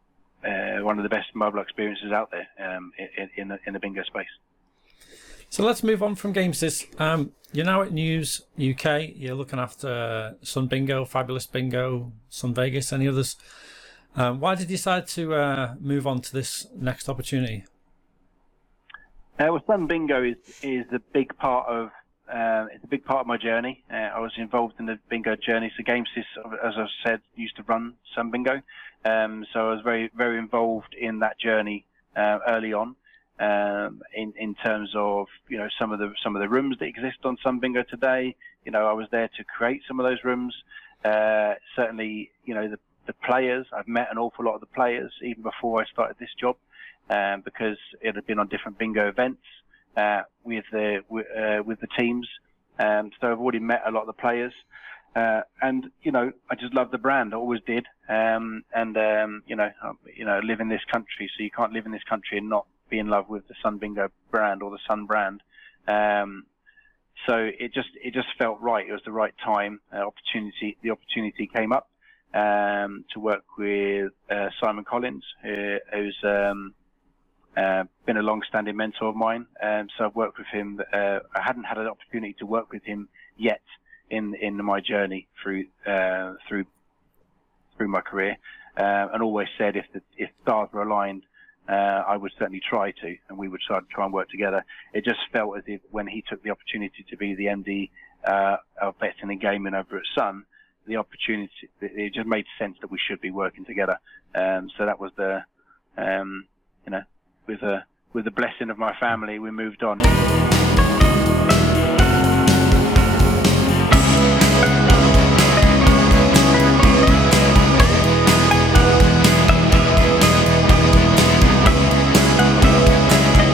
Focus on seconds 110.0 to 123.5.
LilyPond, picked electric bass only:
\new Staff \with { instrumentName = "Picked electric bass" } { \clef bass \time 4/4 \key cis \dorian \tempo 4 = 124 e,,8 e,,8 e,,4 cis,8 e,,8 e,,4 | fis,,8 fis,,8 fis,,4 fis,,8 fis,,8 fis,,8 fis,,8 | cis,8 cis,8 cis,8 cis,8 cis,8 cis,8 cis,8 cis,8 | cis,4 cis,8 cis,8 cis,8 cis,8 cis,8 cis,8 |
e,,8 e,,8 e,,8 e,,8 e,,8 e,,8 e,,8 e,,8 | e,,4 e,,8 e,,8 e,,8 e,,8 e,,8 c,8 | cis,8 cis,8 cis,8 cis,8 cis,8 cis,8 cis,8 cis,8 | }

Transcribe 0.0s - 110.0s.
uh, one of the best mobile experiences out there um, in, in, the, in the bingo space. So let's move on from Gamesys. Um, you're now at News UK. You're looking after Sun Bingo, Fabulous Bingo, Sun Vegas, any others. Um, why did you decide to uh, move on to this next opportunity? Uh, well, Sun Bingo is is a big part of uh, it's a big part of my journey. Uh, I was involved in the bingo journey. So Gamesys, as I said, used to run Sun Bingo, um, so I was very very involved in that journey uh, early on. Um, in in terms of you know some of the some of the rooms that exist on Sun Bingo today, you know I was there to create some of those rooms. Uh, certainly, you know the the players. I've met an awful lot of the players even before I started this job um, because it had been on different bingo events uh, with the uh, with the teams. Um, so I've already met a lot of the players, uh, and you know I just love the brand. I always did, um, and um, you know um, you know live in this country, so you can't live in this country and not be in love with the Sun Bingo brand or the Sun brand. Um, so it just it just felt right. It was the right time. Uh, opportunity the opportunity came up um, to work with uh, Simon Collins, who, who's um, uh, been a long-standing mentor of mine. Um, so I've worked with him. Uh, I hadn't had an opportunity to work with him yet in in my journey through uh, through through my career, uh, and always said if the if stars were aligned. Uh, I would certainly try to, and we would try, try and work together. It just felt as if when he took the opportunity to be the MD uh, of betting and gaming over at Sun, the opportunity, it just made sense that we should be working together. Um, so that was the, um, you know, with a, with the blessing of my family, we moved on.